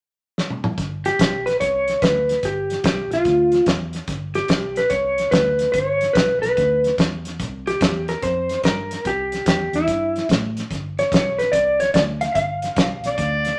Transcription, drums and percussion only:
0.38 snare
0.50 high tom
0.64 mid tom
0.78 kick, snare, closed hi-hat
1.05 snare, closed hi-hat
1.19 kick, snare, closed hi-hat
1.47 snare, closed hi-hat
1.61 kick, snare, closed hi-hat
1.88 snare, closed hi-hat
2.02 kick, snare, closed hi-hat
2.29 snare, closed hi-hat
2.43 kick, snare, closed hi-hat
2.70 snare, closed hi-hat
2.84 kick, snare, closed hi-hat
3.11 snare, closed hi-hat
3.25 kick, snare, closed hi-hat
3.52 snare, closed hi-hat
3.66 kick, snare, closed hi-hat
3.93 snare, closed hi-hat
4.08 kick, snare, closed hi-hat
4.35 snare, closed hi-hat
4.48 kick, snare, closed hi-hat
4.76 snare, closed hi-hat
4.90 kick, snare, closed hi-hat
5.18 snare, closed hi-hat
5.32 kick, snare, closed hi-hat
5.59 snare, closed hi-hat
5.74 kick, snare, closed hi-hat
6.01 snare, closed hi-hat
6.15 kick, snare, closed hi-hat
6.43 snare, closed hi-hat
6.57 kick, snare, closed hi-hat
6.84 snare, closed hi-hat
6.98 kick, snare, closed hi-hat
7.25 snare, closed hi-hat
7.40 kick, snare, closed hi-hat
7.67 snare, closed hi-hat
7.81 kick, snare, closed hi-hat
8.08 snare, closed hi-hat
8.22 kick, snare, closed hi-hat
8.49 snare, closed hi-hat
8.64 kick, snare, closed hi-hat
8.91 snare, closed hi-hat
9.05 kick, snare, closed hi-hat
9.32 snare, closed hi-hat
9.46 kick, snare, closed hi-hat
9.73 snare, closed hi-hat
9.88 kick, snare, closed hi-hat
10.16 snare, closed hi-hat
10.29 kick, snare, closed hi-hat
10.57 snare, closed hi-hat
10.71 kick, snare, closed hi-hat
10.99 snare, closed hi-hat
11.12 kick, snare, closed hi-hat
11.39 snare, closed hi-hat
11.53 kick, snare, closed hi-hat
11.80 snare, closed hi-hat
11.94 kick, snare, closed hi-hat
12.21 snare, closed hi-hat
12.35 kick, snare, closed hi-hat
12.62 snare, closed hi-hat
12.76 kick, snare, closed hi-hat
13.04 snare, closed hi-hat
13.18 kick, snare, closed hi-hat
13.45 snare, closed hi-hat

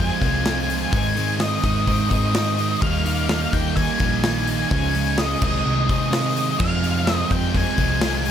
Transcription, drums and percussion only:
0.22 kick, open hi-hat
0.45 snare, open hi-hat
0.70 open hi-hat
0.93 kick, open hi-hat
1.17 open hi-hat
1.40 snare, open hi-hat
1.63 kick, open hi-hat
1.87 kick, open hi-hat
2.11 kick, open hi-hat
2.35 snare, open hi-hat
2.58 open hi-hat
2.82 kick, open hi-hat
3.06 open hi-hat
3.29 snare, open hi-hat
3.53 kick, open hi-hat
3.77 kick, open hi-hat
4.00 kick, open hi-hat
4.24 snare, open hi-hat
4.47 open hi-hat
4.71 kick, open hi-hat
4.95 open hi-hat
5.18 snare, open hi-hat
5.42 kick, crash
5.89 kick, open hi-hat
6.13 snare, open hi-hat
6.37 open hi-hat
6.60 kick, crash
6.84 open hi-hat
7.07 snare, open hi-hat
7.31 kick, open hi-hat
7.54 kick, open hi-hat
7.78 kick, open hi-hat
8.01 snare, open hi-hat
8.25 open hi-hat

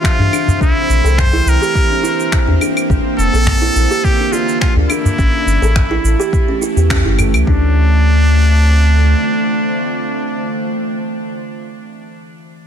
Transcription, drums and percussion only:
0.04 finger snap, kick, shaker
0.19 udu
0.33 claves, shaker
0.48 udu, shaker
0.61 kick, shaker
0.90 shaker
1.06 shaker
1.18 finger snap, kick, udu, shaker
1.47 shaker
1.63 shaker
1.75 kick, shaker
2.05 shaker
2.20 shaker
2.32 finger snap, kick, shaker
2.48 udu
2.61 claves, shaker
2.77 claves, shaker
2.90 kick, shaker
3.19 shaker
3.34 shaker
3.46 finger snap, kick, udu, shaker
3.76 shaker
3.91 shaker
4.04 kick, shaker
4.33 shaker
4.49 shaker
4.61 finger snap, kick, shaker
4.76 udu
4.90 claves, shaker
5.05 udu, shaker
5.19 kick, shaker
5.48 shaker
5.63 shaker
5.75 finger snap, kick, udu, shaker
6.05 shaker
6.21 shaker
6.33 kick, shaker
6.62 shaker
6.77 shaker
6.90 finger snap, kick, shaker
7.05 udu
7.18 udu, claves, shaker
7.34 claves, shaker
7.47 kick

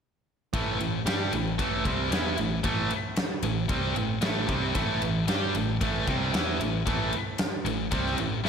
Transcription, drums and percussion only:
0.54 kick, ride
0.80 ride
1.07 snare, ride
1.33 ride
1.59 kick, ride
1.85 kick, ride
2.12 snare, ride
2.38 ride
2.64 kick, ride
2.90 ride
3.16 snare, ride
3.43 ride
3.69 kick, ride
3.96 ride
4.22 snare, ride
4.49 kick, ride
4.75 kick, ride
5.02 ride
5.28 snare, ride
5.55 ride
5.81 kick, ride
6.07 kick, ride
6.34 snare, ride
6.61 ride
6.87 kick, ride
7.13 ride
7.38 snare, ride
7.66 ride
7.92 kick, ride
8.06 snare
8.18 ride
8.45 snare

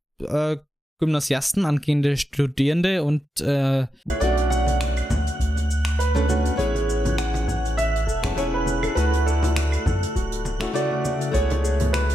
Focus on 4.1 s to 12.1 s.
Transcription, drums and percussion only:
4.21 closed hi-hat, cabasa
4.37 closed hi-hat
4.50 muted conga, cabasa
4.67 closed hi-hat, high conga, cabasa
4.81 finger snap, closed hi-hat, high conga, cabasa
4.96 closed hi-hat, cabasa, claves
5.10 kick, muted conga, high conga, low conga, cabasa
5.27 closed hi-hat, cabasa
5.40 kick, closed hi-hat, cabasa
5.56 closed hi-hat, muted conga, cabasa
5.71 cabasa
5.85 finger snap, closed hi-hat, cabasa
6.00 closed hi-hat, cabasa
6.16 muted conga, cabasa
6.29 high conga, cabasa
6.45 closed hi-hat, cabasa
6.59 kick, closed hi-hat, cabasa
6.75 closed hi-hat, muted conga
6.90 cabasa
7.05 closed hi-hat, high conga, low conga, cabasa
7.18 finger snap, closed hi-hat, high conga, cabasa
7.34 closed hi-hat, muted conga, cabasa
7.48 kick, high conga, low conga, cabasa
7.65 closed hi-hat, cabasa
7.78 closed hi-hat, muted conga, cabasa
7.95 closed hi-hat
8.07 kick, cabasa
8.24 finger snap, kick, closed hi-hat, low conga, cabasa
8.37 closed hi-hat, muted conga, cabasa
8.66 high conga, cabasa
8.83 closed hi-hat, muted conga, cabasa, claves
8.97 closed hi-hat, cabasa
9.13 closed hi-hat
9.28 cabasa
9.43 closed hi-hat, muted conga, high conga, cabasa
9.56 finger snap, closed hi-hat, high conga, cabasa
9.72 closed hi-hat, cabasa, claves
9.86 kick, muted conga, high conga, low conga, cabasa
10.03 closed hi-hat, cabasa
10.16 kick, closed hi-hat, cabasa
10.32 closed hi-hat
10.45 muted conga, cabasa
10.61 finger snap, closed hi-hat, cabasa
10.75 closed hi-hat, cabasa
10.91 muted conga
11.05 high conga, cabasa
11.21 closed hi-hat, cabasa
11.34 kick, closed hi-hat, cabasa
11.50 closed hi-hat, muted conga
11.65 cabasa
11.80 closed hi-hat, high conga, low conga, cabasa
11.94 finger snap, closed hi-hat, muted conga, high conga, cabasa
12.09 closed hi-hat, cabasa

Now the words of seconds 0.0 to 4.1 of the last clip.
äh, Gymnasiasten, angehende Studierende und äh,